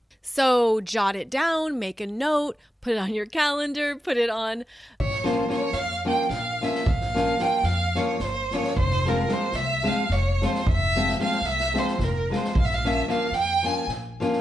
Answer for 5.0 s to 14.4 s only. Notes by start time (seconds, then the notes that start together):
Already playing: A#1
5.00 C#5
5.11 snare
5.24 F3 A#3 C#4 F4 C5, snare
5.48 F3 A#3 C#4 F4 C#5, snare
5.72 F2 F5, snare
6.05 F3 A#3 C#4 F4 G5
6.30 A#1 F5, snare
6.61 F3 A#3 C#4 F4 E5, snare
6.75 snare
6.86 A#1 F5, kick
7.01 snare
7.14 F3 A#3 C#4 F4, snare
7.39 F3 A#3 C#4 F4 G5, snare
7.63 F2 F5, snare
7.95 F3 A#3 C#4 F4 C#5, snare
8.19 G1 C5, snare
8.51 F3 A#3 C#4 F4 C#5, snare
8.64 snare
8.77 F1 C5, kick
8.90 snare
9.05 F3 G#3 C4 F4 A#4, snare
9.28 F3 G#3 C4 F4, snare
9.32 C5
9.52 C2 E5, snare
9.83 F3 G#3 C4 F4, snare
9.88 F5
10.10 F1 C#5, snare
10.42 F3 G#3 C4 F4 C5, snare
10.55 snare
10.66 F1, kick
10.70 E5
10.96 F3 G#3 C4 F4
11.08 snare
11.19 F3 G#3 C4 F4 F5, snare
11.32 snare
11.42 C2 E5, snare
11.60 snare
11.74 F3 G#3 C4 F4, snare
11.78 C5
11.88 snare
11.99 F1, kick, snare
12.03 A#4
12.30 F3 G#3 C4 F4, snare
12.36 C5
12.44 snare
12.55 A#1, kick
12.59 F5
12.65 E5
12.70 F5, snare
12.84 F3 A#3 C#4 F4 E5, snare
13.08 F3 A#3 C#4 F4 F5, snare
13.31 F2 G5, snare
13.63 F3 A#3 C#4 F4 G#5, snare
13.87 A#1, snare
14.20 F3 A#3 C#4 F4, snare
14.33 snare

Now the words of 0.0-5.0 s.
So jot it down, make a note, put it on your calendar, put it on